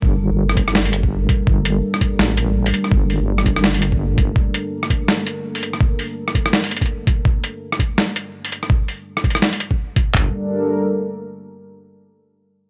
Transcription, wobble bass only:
0.02 G1
0.31 G1
1.47 G1
2.20 A1
2.91 G1
3.20 G1
4.18 G1
10.14 G1

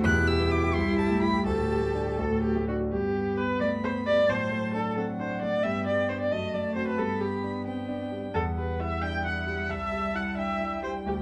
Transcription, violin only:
0.04 F#6
0.27 E6
0.51 D6
0.74 C6
0.98 A5
1.22 B5
1.46 A5
3.61 B5
4.30 A5
4.98 F#5
5.65 G5
6.32 A5
6.98 B5
7.66 G5
8.35 F#5
9.02 E5
9.69 A5
10.38 G5

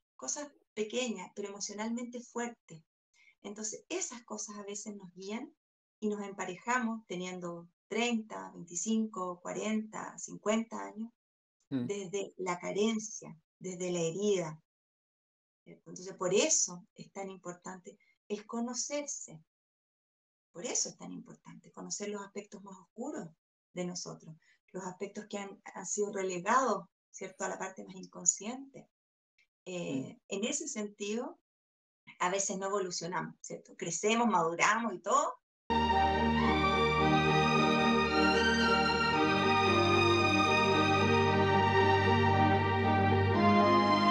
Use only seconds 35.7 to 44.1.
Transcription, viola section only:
Already playing: A#3 G4
35.93 G3 D#4
36.20 A#3 G4
36.48 G3 D#4
36.75 A#3 G4
37.03 G3 D#4
37.30 A#3 G4
37.58 G3 D#4
37.85 A#3 G4
38.11 G3 D#4
38.37 A#3 G4
38.64 G3 D#4
38.91 A#3 G4
39.16 G3 D#4
39.43 A#3 G4
39.68 G3 D#4
39.95 A#3 G4
40.21 G3 D#4
40.48 A#3 G4
40.74 G3 D#4
41.01 A#3 G4
41.29 G3 D#4
41.54 A#3 G4
41.81 G3 D#4
42.06 A#3 G4
42.32 G3 D#4
42.58 A#3 G4
42.84 G3 D#4
43.09 A#3 G4
43.35 G#3 D#4
43.63 C4 F4
43.88 G#3 D#4

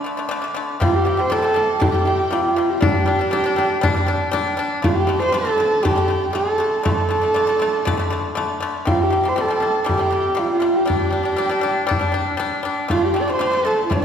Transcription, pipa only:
0.04 D3 A3
0.17 D3 A3
0.29 D3 A3
0.42 D3 A3
0.54 D3 A3
0.80 C3 G3
1.05 C3 G3
1.17 C3 G3
1.30 C3 G3
1.42 C3 G3
1.54 C3 G3
1.80 C3 G3
1.92 C3 G3
2.05 C3 G3
2.31 C3 G3
2.56 C3 G3
2.81 G3 D4
3.06 G3 D4
3.19 G3 D4
3.31 G3 D4
3.44 G3 D4
3.56 G3 D4
3.81 G3 D4
3.94 G3 D4
4.07 G3 D4
4.31 G3 D4
4.57 G3 D4
4.82 D3 A3
5.07 D3 A3
5.20 D3 A3
5.32 D3 A3
5.45 D3 A3
5.58 D3 A3
5.83 D3 A3
5.96 D3 A3
6.08 D3 A3
6.33 D3 A3
6.58 D3 A3
6.83 D3 A3
7.09 D3 A3
7.21 D3 A3
7.34 D3 A3
7.47 D3 A3
7.59 D3 A3
7.85 D3 A3
7.97 D3 A3
8.10 D3 A3
8.35 D3 A3
8.60 D3 A3
8.85 C3 G3
9.10 C3 G3
9.23 C3 G3
9.36 C3 G3
9.48 C3 G3
9.60 C3 G3
9.84 C3 G3
9.98 C3 G3
10.10 C3 G3
10.35 C3 G3
10.60 C3 G3
10.86 G3 D4
11.11 G3 D4
11.23 G3 D4
11.37 G3 D4
11.49 G3 D4
11.61 G3 D4
11.87 G3 D4
11.99 G3 D4
12.12 G3 D4
12.37 G3 D4
12.63 G3 D4
12.88 D3 A3
13.14 D3 A3
13.28 D3 A3
13.39 D3 A3
13.52 D3 A3
13.65 D3 A3
13.90 D3 A3

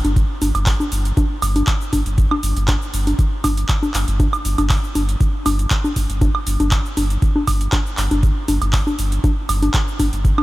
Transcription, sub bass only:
0.04 G1
0.42 G1
0.55 G1
0.92 G1
1.42 G1
1.93 G1
2.06 G1
2.43 G1
2.57 G1
2.94 G1
3.44 G1
3.94 G1
4.08 G1
4.45 G1
4.58 G1
4.95 G1
5.46 G1
5.96 G1
6.10 G1
6.47 G1
6.60 G1
6.97 G1
7.47 G1
7.98 G1
8.11 G1
8.48 G1
8.62 G1
8.99 G1
9.49 G1
9.99 G1
10.13 G1

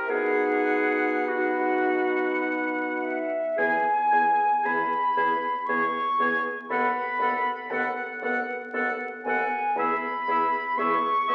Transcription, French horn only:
0.11 D#4
1.30 D#4
3.60 B3
4.13 B3
4.66 B3
5.19 B3
5.70 B3
6.20 B3
6.72 B3
7.22 B3
7.73 B3
8.24 B3
8.75 B3
9.26 B3
9.78 B3
10.28 B3
10.77 B3
11.29 B3

